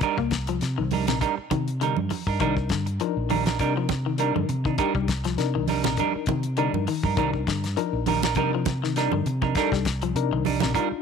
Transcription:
0.01 G3 D4 D#4 A#4, kick, closed hi-hat
0.17 C2 A#3, muted clean electric guitar stroke, kick
0.31 muted clean electric guitar stroke, kick, snare, closed hi-hat
0.47 F3, muted clean electric guitar stroke, closed hi-hat
0.61 C3, muted clean electric guitar stroke, snare, closed hi-hat
0.78 C2 D#3
0.91 G3 D4 D#4 A#4, open hi-hat, high conga
1.07 A#1 C3 D4 D#4 A#4, snare, closed hi-hat, high conga
1.21 G3 D4 D#4 A#4, kick, closed hi-hat
1.37 muted clean electric guitar stroke, muted fingered electric bass stroke
1.51 C3 D#3, muted clean electric guitar stroke, kick, closed hi-hat, high conga
1.68 closed hi-hat
1.81 D3 G3 D#4 A#4, closed hi-hat
1.96 G2, muted clean electric guitar stroke, high conga
2.10 muted clean electric guitar stroke, open hi-hat, high conga
2.27 G2 D4 D#4 A#4, kick
2.40 C2 D#3 G3 D4 D#4 A#4, kick, closed hi-hat
2.57 muted clean electric guitar stroke, kick
2.69 G2 D3, muted clean electric guitar stroke, kick, snare, closed hi-hat
2.86 muted clean electric guitar stroke, closed hi-hat
3.00 F3 D4 D#4 A#4, muted clean electric guitar stroke, closed hi-hat
3.17 A#1
3.30 D#3 G3 D4 D#4 A#4, open hi-hat, high conga
3.46 D4 D#4 A#4, snare, closed hi-hat, high conga
3.59 C3 G3 D4 D#4 A#4, kick, closed hi-hat
3.76 F3, muted clean electric guitar stroke
3.89 muted clean electric guitar stroke, kick, snare, closed hi-hat, high conga
4.06 D#3
4.18 G3 D4 D#4 A#4, closed hi-hat
4.36 G2 D3, muted clean electric guitar stroke, high conga
4.49 C3, muted clean electric guitar stroke, closed hi-hat
4.65 D#3 D4 D#4, kick
4.78 G3 D4 D#4 G4 A#4, kick, closed hi-hat
4.95 C2 G3, muted clean electric guitar stroke, kick
5.08 muted clean electric guitar stroke, kick, snare, closed hi-hat
5.24 F3, muted clean electric guitar stroke, snare, closed hi-hat
5.38 C3 D4 D#4 A#4, muted clean electric guitar stroke, snare, closed hi-hat
5.55 C2 D#3
5.68 G3 D4 D#4 A#4, open hi-hat, high conga
5.84 A#1 C3 D4 D#4 A#4, snare, closed hi-hat, high conga
5.97 G3 D4 D#4 A#4, kick, closed hi-hat, high conga
6.15 muted fingered electric bass stroke, muted clean electric guitar stroke
6.26 C3 D#3, muted clean electric guitar stroke, kick, closed hi-hat, high conga
6.43 closed hi-hat
6.57 D3 G3 D4 D#4 A#4, closed hi-hat
6.73 G2, muted clean electric guitar stroke, high conga
6.87 D#3, muted clean electric guitar stroke, open hi-hat
7.03 G2 D4 D#4 A#4, kick, high conga
7.17 C2 D#3 G3 D4 D#4 A#4, kick, closed hi-hat
7.33 muted clean electric guitar stroke, kick
7.47 G2 D3, muted clean electric guitar stroke, kick, snare, closed hi-hat
7.64 muted clean electric guitar stroke, snare, closed hi-hat
7.77 F3 D4 D#4 A#4, muted clean electric guitar stroke, closed hi-hat
7.93 A#1
8.06 D#3 G3 D4 D#4 A#4, open hi-hat, high conga
8.22 D4 D#4 A#4, snare, closed hi-hat, high conga
8.35 C3 G3 D4 D#4 A#4, kick, closed hi-hat, high conga
8.54 F3, muted clean electric guitar stroke
8.65 muted clean electric guitar stroke, kick, snare, closed hi-hat, high conga
8.84 D#3, snare
8.96 G3 D4 D#4 A#4, snare, closed hi-hat
9.12 G2 D3, muted clean electric guitar stroke, high conga
9.26 C3, muted clean electric guitar stroke, closed hi-hat
9.42 D4 D#4 A#4, muted clean electric guitar stroke, kick, high conga
9.55 G3 D4 D#4 A4 A#4, kick, snare, closed hi-hat
9.72 C2 G3, muted clean electric guitar stroke, kick, snare
9.85 muted clean electric guitar stroke, kick, snare, closed hi-hat
10.02 F3, muted clean electric guitar stroke, closed hi-hat
10.15 C3 D4 D#4 A#4, muted clean electric guitar stroke, closed hi-hat
10.31 C2 D#3
10.45 G3 D4 D#4, open hi-hat, high conga
10.60 A#1 C3 D4 D#4 A#4, snare, closed hi-hat, high conga
10.74 G3 D4 D#4 F4 A#4, kick, closed hi-hat
10.91 muted clean electric guitar stroke, muted fingered electric bass stroke

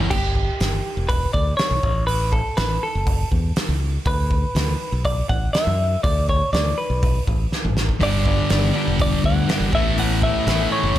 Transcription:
Already playing: A3
0.10 G1 G4, kick, crash
0.35 kick
0.60 G1, snare, open hi-hat
0.97 E1
1.09 B4, kick, open hi-hat
1.33 D2 D5, kick
1.57 C#5, snare, open hi-hat
1.71 B1
1.83 A1, kick
2.07 B4, open hi-hat
2.32 A4, kick
2.57 A1 B4, snare, open hi-hat
2.83 A4
2.95 F#1
3.07 kick, open hi-hat
3.32 E2, kick
3.56 snare, open hi-hat
3.69 C#2
4.06 D2 B4, kick, open hi-hat
4.31 kick
4.55 D2, snare, open hi-hat
4.92 B1
5.05 D5, kick, open hi-hat
5.29 A1 F#5, kick
5.53 E5, snare, open hi-hat
5.67 F#2
6.03 D2 D5, kick, open hi-hat
6.29 C#5, kick
6.53 D2 D5, snare, open hi-hat
6.78 B4
6.90 B1
7.03 kick, open hi-hat
7.27 A1, kick
7.52 snare
7.65 A1, mid tom
7.77 snare
7.89 kick
8.01 G1 G2 D3 G3 B3 D4 G4 D5, kick, open hi-hat
8.25 G3 B3 D4 G4, kick
8.50 G1 G3 B3 D4 G4, snare, open hi-hat
8.74 G2 D3 G3 B3 D4 G4
8.88 E1
9.00 D5, kick, open hi-hat
9.24 D2 F#5, kick
9.48 G2 D3 G3 B3 D4 G4, snare, open hi-hat
9.60 G1
9.73 A1 A2 E3 A3 B3 C#4 E4 E5, kick
9.97 A2 E3 B3 C#4 E4 F#5, open hi-hat
10.22 B3 C#4 E4 E5, kick
10.45 A1 A2 E3 A3 B3 C#4 E4, snare, open hi-hat
10.70 B3 C#4 E4 C#5
10.83 F#1
10.96 open hi-hat

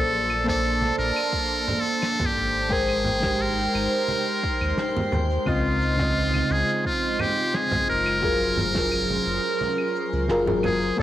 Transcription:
Already playing: A#1 A#3 D4 A4 C5 D5 A5 C6
0.13 open hi-hat
0.30 cabasa, claves
0.44 A#3 A5, kick, snare, high conga, cabasa
0.48 A4 C5 D5
0.64 open hi-hat
0.82 high conga
0.98 A#1 A#4, cabasa
1.16 open hi-hat, cabasa, claves
1.33 kick, open hi-hat
1.51 open hi-hat
1.68 low conga, cabasa
1.81 A4
1.86 cabasa
2.02 snare, open hi-hat, cabasa, claves
2.20 kick, low conga
2.26 G4
2.36 G#1, cabasa
2.54 cabasa
2.69 G#3 D#4 G#4 A#4 C5 G5, kick, open hi-hat, cabasa
2.89 open hi-hat, claves
3.05 low conga, cabasa
3.20 G#3 G4, kick, snare, high conga
3.25 A#4 C5
3.41 A#4, open hi-hat, cabasa
3.58 open hi-hat
3.74 G#1, cabasa, claves
3.92 open hi-hat, cabasa
4.08 open hi-hat, high conga, cabasa
4.43 kick, cabasa
4.61 D#2, open hi-hat, cabasa, claves
4.77 snare, open hi-hat, cabasa
4.96 open hi-hat, low conga
5.12 D#2, low conga, cabasa
5.30 open hi-hat, cabasa
5.45 C#2 C#3 C4 D#4 F4 D#5, kick, open hi-hat, cabasa, claves
5.65 open hi-hat
5.81 cabasa
5.96 C#3 C4, kick, snare, high conga, cabasa
6.00 F4 D#5
6.16 open hi-hat, cabasa
6.34 high conga, claves
6.50 C#2 G#4, cabasa
6.68 open hi-hat, cabasa
6.84 F4, kick, open hi-hat, cabasa
7.19 G4, low conga, cabasa, claves
7.37 cabasa
7.54 G#4, snare, open hi-hat, cabasa
7.71 kick, low conga
7.88 F#1 A#4, cabasa
8.06 cabasa, claves
8.21 F#3 C#4 F4 G#4 A#4, kick, open hi-hat, cabasa
8.40 open hi-hat
8.58 low conga, cabasa
8.72 F#3 F4, kick, snare, open hi-hat, high conga
8.76 G#4 A#4
8.91 open hi-hat, cabasa, claves
9.09 open hi-hat, high conga
9.26 F#1, cabasa
9.44 open hi-hat, cabasa
9.60 open hi-hat, high conga, cabasa
9.78 open hi-hat, claves
9.96 cabasa
10.13 C#2, open hi-hat, cabasa
10.28 F#1 F#3 F4 G#4 A#4, snare, open hi-hat, cabasa
10.46 F#3 F4 G#4 A#4, open hi-hat, low conga
10.63 G#4, low conga, cabasa, claves
10.82 open hi-hat, cabasa
10.97 A#1 D3 A#3 A4 C5 C6, kick, open hi-hat, high bongo, cabasa

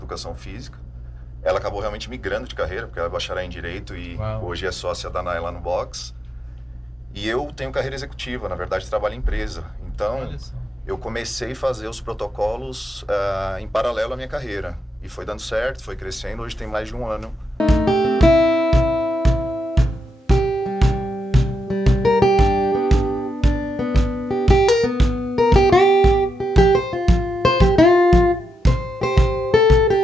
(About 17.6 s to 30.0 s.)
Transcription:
Already playing: A3 D#4
17.69 F#2, kick
17.87 G4
18.05 C4
18.21 C3 E4, kick
18.73 C3, kick
19.25 C3, kick
19.77 C3, kick
20.29 C3 G4, kick
20.66 G3
20.82 C3, kick
21.34 C3, kick
21.70 G3
21.86 C3, kick
22.05 A#4
22.22 G4
22.39 G2 D4, kick
22.75 B3
22.91 G2, kick
23.43 G2 D4, kick
23.79 B3
23.94 G2, kick
24.31 G4
24.48 G2 G4, kick
24.68 A#4
24.84 B3
25.00 G2, kick
25.38 A#4
25.52 G2, kick
25.56 G4
25.72 G4
26.04 G2, kick
26.40 G4
26.56 F3 G4, kick
26.75 C5
26.93 F4
27.08 F3, kick
27.45 C5
27.60 F3 G4, kick
27.78 F4
28.13 F3, kick
28.65 C3 C5, kick
29.01 G4 C5
29.17 C3, kick
29.54 A4
29.70 C3, kick
29.90 G4

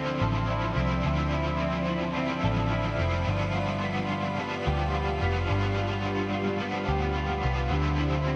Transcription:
Already playing: D2 D3 F3 C4 E4 A4 D5 E5 C6
0.21 A1 A4
0.50 E4
0.76 C2 C4 E4
0.82 F3
1.03 D2 D3 F3 B5
1.09 C4 E4
1.33 E4
1.61 C4
1.89 E4
2.16 D3 F3 C4
2.21 E4
2.44 A1 A4
2.72 E4
2.99 F1 C4 E4
3.04 F3
3.27 G1 G2 D3 F3 G4 F5
3.32 B3 F4
3.56 F4
3.84 B3
4.11 F4
4.39 D3 F3 B3
4.43 F4
4.66 D2 G4
4.95 F4
5.21 F1 B3 F4
5.26 F3
5.48 G1 G2 D3
5.52 F3 B3 F4
5.78 F4
6.06 B3
6.34 F4
6.60 D3 F3 B3
6.64 F4
6.88 D2 G4
7.16 F4
7.43 C2 B3 F4
7.47 F3
7.70 D2 D3 F3 D5 E5 C6
7.75 C4 E4
7.99 E4
8.27 C4

